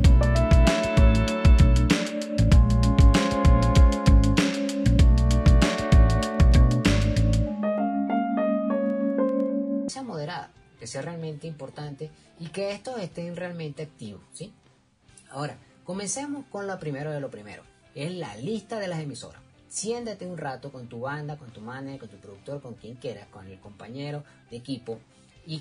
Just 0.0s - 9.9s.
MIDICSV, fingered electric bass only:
0, 0, Header, 1, 3, 480
1, 0, Start_track
1, 0, Tempo, 618557
1, 33, Time_signature, 4, 2, 24, 8
1, 7672, End_track
2, 0, Start_track
2, 0, Title_t, "Fingered electric bass"
2, 0, Program_c, 0, 33
2, 36, Note_on_c, 0, 35, 104
2, 322, Note_off_c, 0, 35, 0
2, 400, Note_on_c, 0, 35, 89
2, 484, Note_off_c, 0, 35, 0
2, 759, Note_on_c, 0, 33, 101
2, 940, Note_off_c, 0, 33, 0
2, 1243, Note_on_c, 0, 35, 90
2, 1423, Note_off_c, 0, 35, 0
2, 1852, Note_on_c, 0, 33, 90
2, 1932, Note_off_c, 0, 33, 0
2, 1956, Note_on_c, 0, 34, 105
2, 2242, Note_off_c, 0, 34, 0
2, 2321, Note_on_c, 0, 32, 88
2, 2404, Note_off_c, 0, 32, 0
2, 2679, Note_on_c, 0, 34, 98
2, 2860, Note_off_c, 0, 34, 0
2, 3163, Note_on_c, 0, 32, 91
2, 3343, Note_off_c, 0, 32, 0
2, 3772, Note_on_c, 0, 34, 94
2, 3851, Note_off_c, 0, 34, 0
2, 3876, Note_on_c, 0, 35, 107
2, 4161, Note_off_c, 0, 35, 0
2, 4241, Note_on_c, 0, 35, 92
2, 4324, Note_off_c, 0, 35, 0
2, 4599, Note_on_c, 0, 33, 81
2, 4781, Note_off_c, 0, 33, 0
2, 4969, Note_on_c, 0, 35, 89
2, 5050, Note_off_c, 0, 35, 0
2, 5084, Note_on_c, 0, 47, 99
2, 5264, Note_off_c, 0, 47, 0
2, 5318, Note_on_c, 0, 32, 95
2, 5500, Note_off_c, 0, 32, 0
2, 5558, Note_on_c, 0, 33, 95
2, 5740, Note_off_c, 0, 33, 0
2, 7672, End_track
3, 0, Start_track
3, 0, Title_t, "Muted fingered electric bass strokes"
3, 652, Note_on_c, 9, 29, 52
3, 730, Note_off_c, 9, 29, 0
3, 2573, Note_on_c, 9, 29, 51
3, 2651, Note_off_c, 9, 29, 0
3, 4493, Note_on_c, 9, 29, 51
3, 4571, Note_off_c, 9, 29, 0
3, 7672, End_track
0, 0, End_of_file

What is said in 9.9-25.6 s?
sea moderada, que sea realmente importante y que estos estén realmente activos, ¿sí? Ahora, comencemos con lo primero de lo primero. Es la lista de las emisoras. Siéntate un rato con tu banda, con tu manager, con tu productor, con quien quieras, con el compañero de equipo y